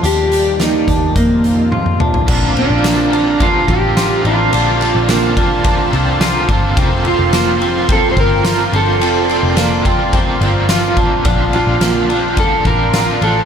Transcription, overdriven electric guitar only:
\new Staff \with { instrumentName = "Overdriven electric guitar" } { \time 4/4 \key bes \major \tempo 4 = 107 r1 | <bes, d bes c' f'>8 <bes c' f'>8 <bes, d bes c' f'>8 <bes c' f'>8 <d bes c' f'>8 <bes c' f'>8 <bes, d bes c' f'>8 <bes c' f'>8 | <bes, d bes c' f'>8 <bes c' f'>8 <bes, d bes c' f'>8 <bes c' f'>8 <d bes c' f'>8 <bes c' f'>8 <bes, d bes c' f'>8 <bes c' f'>8 | <f bes c' f'>8 <bes c' f'>8 <f bes c' f'>8 <bes c' f'>8 <f bes c' f'>8 <bes c' f'>8 <f bes c' f'>8 <bes c' f'>8 |
<f bes c' f'>8 <bes c' f'>8 <f bes c' f'>8 <bes c' f'>8 <f bes c' f'>8 <bes c' f'>8 <f bes c' f'>8 <bes c' f'>8 | <bes, d f c' d'>8 <f c' d'>8 <bes, d f c' d'>8 <f c' d'>8 <d f c' d'>8 <f c' d'>8 <bes, d f c' d'>8 <f c' d'>8 | }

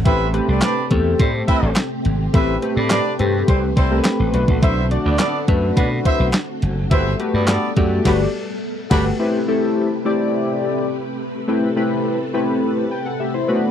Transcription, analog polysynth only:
\new Staff \with { instrumentName = "Analog polysynth" } { \time 4/4 \key a \dorian \tempo 4 = 105 << { r1 | r1 | r1 | r1 |
r1 | r2 r8 <b' g''>16 <a' fis''>16 <g' e''>16 <e' c''>8 r16 | } \\ { <a c' g' b'>16 r16 <a c' g' b'>8. r16 <a c' g' a'>4. r4 | <a c' g' b'>16 r16 <a c' g' b'>8. r16 <a c' g' b'>4 r16 <a c' g' bes' b'>8. <a d' fis' b'>8~ | <a d' fis' b'>16 r16 <a d' fis' d''>8. r16 <a d' fis' b'>4. r4 | <a fis' g' b'>16 r16 <a fis' g' b'>8. r16 <a fis' g' d''>8 <a fis' g' d''>8 r4 <a fis' g' b'>8 |
<a c' e' g' b'>16 r16 <a c' e' g' a'>8. r16 <a c' e' g' d''>4. r4 | <a c' e' g' b'>16 r16 <a c' e' g' b'>8. r16 <a c' e' g' b'>4 r4 <a b cis' d' fis' b'>8 | } >> }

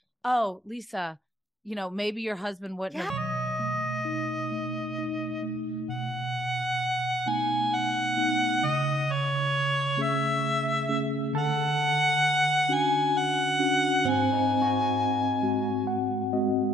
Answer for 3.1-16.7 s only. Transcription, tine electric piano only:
\new Staff \with { instrumentName = "Tine electric piano" } { \time 6/8 \key b \mixolydian \tempo 4. = 44 << { r2. | r2. | r2. | r2. |
r2 fis''8 dis''8 | } \\ { b,8 a8 dis'8 a8 dis'8 a8 | b,4. <a b dis'>4 <a b dis'>8 | cis4. <a cis' gis'>4 <a cis' gis'>8 | d4. <cis' d' fis'>4 <cis' d' fis'>8 |
gis,4. <gis bis fis'>4 <gis bis fis'>8 | } >> }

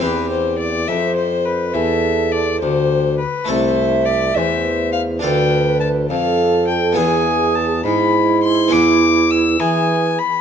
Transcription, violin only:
\new Staff \with { instrumentName = "Violin" } { \time 12/8 \key c \major \tempo 4. = 69 b'8 c''8 d''8 e''8 c''8 b'8 e''4 d''8 c''4 b'8 | \key e \phrygian c''4 d''8 e''4 f''8 g''4 a''8 f''4 g''8 | gis''4 a''8 b''4 c'''8 d'''4 e'''8 gis''4 b''8 | }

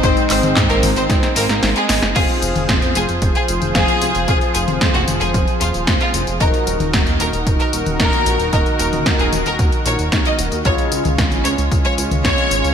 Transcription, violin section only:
\new Staff \with { instrumentName = "Violin section" } { \time 4/4 \key f \phrygian \tempo 4 = 113 <c' c''>8 <c' c''>8. <bes bes'>8 <c' c''>8. <bes bes'>8. <aes aes'>8. | aes'8. r8. aes'8. aes'8. aes'4 | aes'8 aes'8. ges'8 aes'8. f'8. f'8. | bes'8. r8. bes'8. bes'8. bes'4 |
bes'8 bes'8. aes'8 bes'8. des''8. ees''8. | des''8. r8. des''8. des''8. des''4 | }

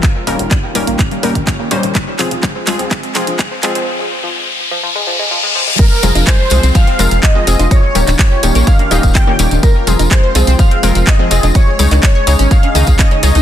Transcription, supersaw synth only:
\new Staff \with { instrumentName = "Supersaw synth" } { \time 4/4 \key f \minor \tempo 4 = 125 r1 | r1 | r1 | bes'4 c''4 f''4 ees''4 |
des''4 des''4 f''4 g''8. r16 | bes'4 c''4 f''4 ees''4 | des''4 des''4 f''4 ees''4 | }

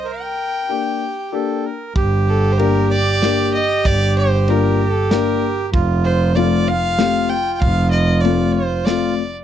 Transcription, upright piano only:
\new Staff \with { instrumentName = "Upright piano" } { \time 3/4 \key g \minor \tempo 4 = 95 r4 <bes d' g'>8 r8 <bes d' g'>8 r8 | r4 <bes d' g'>8 r8 <bes d' g'>8 r8 | r4 <bes d' f'>8 r8 <bes d' g'>8 r8 | r4 <a c' f'>8 r8 <a c' g'>8 r8 |
r4 <a c' f'>8 r8 <a c' f'>8 r8 | }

